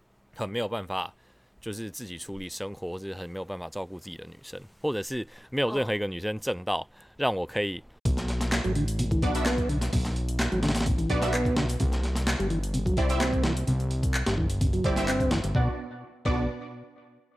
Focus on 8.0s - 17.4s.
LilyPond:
<<
  \new Staff \with { instrumentName = "Synth stab" } { \time 4/4 \key b \phrygian \tempo 4 = 128 r2 r8 <b d' fis' d''>16 <b d' fis' e''>16 r4 | r2 r8 <b d' fis' d''>16 <b d' fis' e''>16 r4 | r2 r8 <c' e' g' d''>16 <c' e' g' e''>16 r4 | r2 r8 <c' e' g' d''>16 <c' e' g' e''>16 r4 |
<b d' fis' d''>16 r4 r16 <b d' fis' d''>8 r2 | }
  \new Staff \with { instrumentName = "Tonewheel organ" } { \clef bass \time 4/4 \key b \phrygian b,16 r4 fis16 d16 r16 b,16 e16 r8 b8 d16 r16 | b,16 r4 fis16 d16 r16 b,16 e16 r8 b8 d16 r16 | c16 r4 g16 e16 r16 c16 fis16 r8 c'8 e16 r16 | c16 r4 g16 e16 r16 c16 fis16 r8 c'8 e16 r16 |
b,16 r4 r16 b,8 r2 | }
  \new Staff \with { instrumentName = "Analog synth bass" } { \clef bass \time 4/4 \key b \phrygian b,,4~ b,,16 a,,4~ a,,16 b,,4. | b,,4~ b,,16 a,,4~ a,,16 b,,4. | c,4~ c,16 g,,4~ g,,16 c,4. | c,4~ c,16 g,,4~ g,,16 g,,4~ g,,16 g,,16 |
b,,16 r4 r16 b,,8 r2 | }
  \new DrumStaff \with { instrumentName = "Drums" } \drummode { \time 4/4 <hh bd>16 <hh sn>16 <hh sn>16 <hh sn>16 <hc hh sn>16 hh16 hh16 hh16 hh16 <hh bd>16 <hh bd>16 hh16 <hc hh sn>16 <hh bd>16 hh16 <hh sn>16 | <hh hho bd>16 <hh sn>16 hh16 hh16 <hc hh sn>16 hh16 <hh sn>32 <hh sn>32 <hh sn>32 <hh sn>32 <hh bd>16 hh16 <hh bd>16 <hh sn>16 <hc hh>16 <hh bd>16 <hh sn>16 hh16 | <hh bd>16 <hh sn>16 <hh sn>16 <hh sn>16 <hc hh sn>16 hh16 hh16 hh16 hh16 <hh bd>16 <hh bd>16 hh16 <hc hh sn>16 <hh bd>16 <hh sn>16 hh16 | hh16 hh16 hh16 <hh bd>16 <hc hh>16 <hh sn>16 bd16 hh16 <hh bd>16 hh16 <hh bd>16 <hh sn>16 <hc hh>16 <hh bd>16 <hh sn>16 hh16 |
bd4 r8 bd8 r4 r4 | }
>>